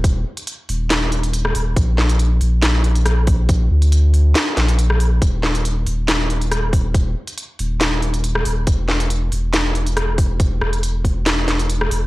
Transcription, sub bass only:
X:1
M:4/4
L:1/8
Q:1/4=139
K:Bbphr
V:1 name="Sub bass" clef=bass
E,,, z2 E,,,4 E,,, | B,,,3 B,,,4- B,,,- | B,,, =D,,3 z B,,,3 | E,,,3 E,,,4- E,,,- |
E,,, z2 E,,,4 E,,, | _F,,,3 F,,,4- F,,,- | _F,,, F,,,6 F,,, |]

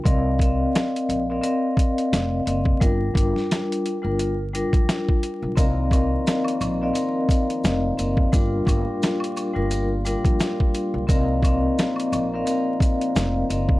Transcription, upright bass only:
X:1
M:4/4
L:1/16
Q:"Swing 16ths" 1/4=87
K:Cm
V:1 name="Upright bass" clef=bass
C,,4 z2 B,,,2 z4 F,,,2 ^F,,,2 | G,,,2 G,,, z4 G,,,4 B,,, z3 =B,,, | C,,4 z2 B,,,2 z4 F,,,2 ^F,,,2 | G,,,2 G,,, z4 G,,,4 B,,, z3 =B,,, |
C,,4 z2 B,,,2 z4 F,,,2 ^F,,,2 |]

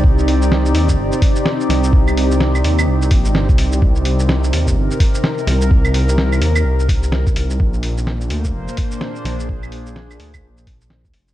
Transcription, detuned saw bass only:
X:1
M:4/4
L:1/16
Q:"Swing 16ths" 1/4=127
K:Eb
V:1 name="Detuned saw bass" clef=bass
C,,6 E,,2 G,,, z4 z C,,2- | C,,6 E,,2 C,,2 B,,, G,,,2 C,,3 | C,,6 E,,2 G,,, z4 z C,,2- | C,,6 E,,2 C,,4- C,, G,,, C,,2 |
B,,,6 D,,2 F,,, z4 z B,,,2- | B,,,6 D,,2 B,,,4 B,,, D,, F,,,2 |]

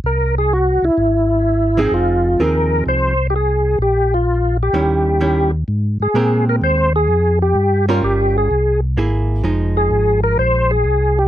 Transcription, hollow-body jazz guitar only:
X:1
M:4/4
L:1/8
Q:"Swing" 1/4=128
K:Fm
V:1 name="Hollow-body jazz guitar"
z6 z [F,CE^G]- | [F,CE^G]2 [F,CEA]3 z3 | z4 [E,G,D_F]2 [E,G,DF] z | [K:Ab] z2 [A,CGB]3 z3 |
z [G,DFB]3 z2 [B,=EA]2 | [F,A,E]4- [F,A,E] z3 |]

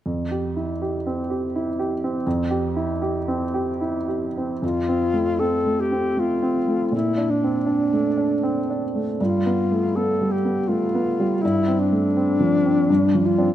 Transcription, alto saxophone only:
X:1
M:3/4
L:1/8
Q:1/4=80
K:F
V:1 name="Alto saxophone"
z6 | z6 | F2 A G F2 | E D4 z |
F2 A G F2 | E D4 F |]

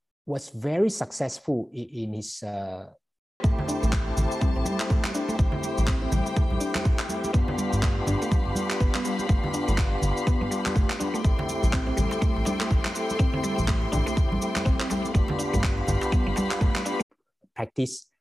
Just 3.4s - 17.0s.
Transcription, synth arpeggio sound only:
X:1
M:4/4
L:1/16
Q:"Swing 16ths" 1/4=123
K:Am
V:1 name="Synth arpeggio sound"
A, z D A, z4 C C G, z A, z D A, | z4 C C G, z A, z D A, z4 | B, B, G, z A, z D A, z4 B, B, G, z | A, z D A, z4 B, B, G, z A, z D A, |
z4 C C G, z A, z D A, z4 | C C G, z A, z D A, z4 C C G, z | A, z D A, z4 B, B, G, z A, z D A, |]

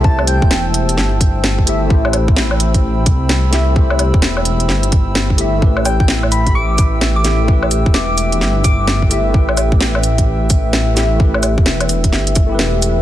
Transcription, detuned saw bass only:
X:1
M:4/4
L:1/16
Q:"Swing 16ths" 1/4=129
K:Am
V:1 name="Detuned saw bass" clef=bass
C,,3 E,,,4- E,,, G,,,8 | A,,,8- A,,,2 C,,6- | C,,3 E,,,4- E,,, G,,,8 | A,,,8- A,,,2 A,,,6- |
A,,,3 E,,,4- E,,, G,,,8 | A,,,8- A,,,2 A,,,6- | A,,,3 E,,,4- E,,, G,,,4 E,,,4 |]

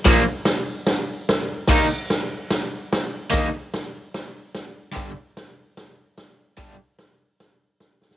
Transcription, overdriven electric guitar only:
X:1
M:4/4
L:1/8
Q:1/4=147
K:Gm
V:1 name="Overdriven electric guitar" clef=bass
[B,,F,B,] z6 z | [E,B,E] z6 z | [E,B,E] z6 z | [G,,D,G,] z6 z |
[G,,D,G,] z6 z |]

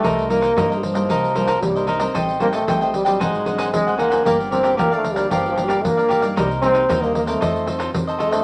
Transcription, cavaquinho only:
X:1
M:4/4
L:1/16
Q:1/4=114
K:Cdor
V:1 name="Cavaquinho"
[EBce]2 [EBce] [EBce] [EBce] [Bce]2 [Bce] [EBce]2 [EBce] [EBce] z [Bce] [EBce] [Bce] | [Aceg]2 [Aceg] [Aceg] [Aceg] [ceg]2 [ceg] [E_Ac_g]2 [EAcg] [EAcg] z [Acg] [EAcg] [Acg] | [GBdf]2 [GBdf] [GBdf] [GBdf] [Bdf]2 [Bdf] [GBdf]2 [GBdf] [GBdf] z [Bdf] [GBdf] [Bdf] | [EBce]2 [EBce] [EBce] [EBce] [Bce]2 [Bce] [FAce]2 [FAce] [FAce] z [Ace] [FAce] [Ace] |]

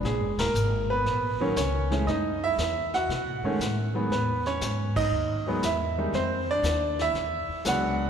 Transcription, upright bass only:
X:1
M:4/4
L:1/8
Q:"Swing" 1/4=118
K:Elyd
V:1 name="Upright bass" clef=bass
(3A,,, F,,, D,,, G,,,2 A,,,2 C,,2 | F,,2 E,,2 (3B,, =A,, F,, A,,2 | E,,2 G,,2 D,,2 E,,2 | =F,,2 D,,2 E,, z C,,2 |]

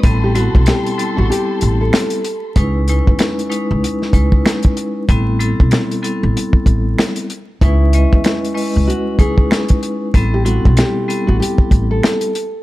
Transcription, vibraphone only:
X:1
M:4/4
L:1/8
Q:"Swing 16ths" 1/4=95
K:C#m
V:1 name="Vibraphone"
[=G,B,=CEA] [G,B,CEA]2 [G,B,CEA]4 z | [G,CDEB] [G,CDEB]2 [G,CDEB]2 [G,CDEB]3 | [=G,B,=CEA] [G,B,CEA]2 [G,B,CEA]4 z | [G,CDEB] [G,CEBd]2 [G,CEBd]2 [G,CDEB]3 |
[=G,B,=CEA] [G,B,CEA]2 [G,B,CEA]4 z |]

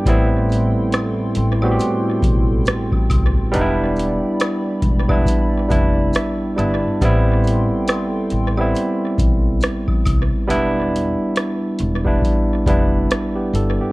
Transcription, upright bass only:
X:1
M:4/4
L:1/16
Q:"Swing 16ths" 1/4=69
K:Am
V:1 name="Upright bass" clef=bass
A,,,3 z3 A,,,2 z2 B,,,2 z2 C,, z | E,,,3 z3 E,,,2 z2 F,,,2 z2 G,,, z | A,,,3 z3 A,,,2 z2 B,,,2 z2 C,, z | E,,,3 z3 E,,,2 z2 F,,,2 z2 G,,, z |]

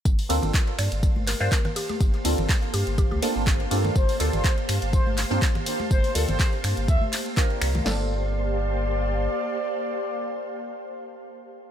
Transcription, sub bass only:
X:1
M:4/4
L:1/16
Q:"Swing 16ths" 1/4=123
K:Gm
V:1 name="Sub bass" clef=bass
G,,, z D,, G,,, z2 G,, G,,,2 G,,,2 G,, z4 | G,,, z D,, G,,, z2 G,, G,,,2 D,, z G,,,3 G,,2 | G,,, z D,, G,,, z2 G,, G,,,2 G,,,2 G,, z4 | G,,, z D,, G,,, z2 G,, G,,, D,, z4 z C,,2 |
G,,,12 z4 | z16 |]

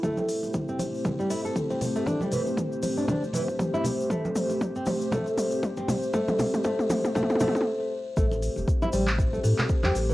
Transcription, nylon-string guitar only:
X:1
M:4/4
L:1/16
Q:"Swing 16ths" 1/4=118
K:Am
V:1 name="Nylon-string guitar"
A, z4 C z3 G, E A z C z A, | D G, E, z4 D D z E, z2 E z2 | A, z4 C z2 A, z4 C z2 | A, z3 A, z3 A, z A, z4 z |
A, z4 E G, z2 A, z3 G z E, |]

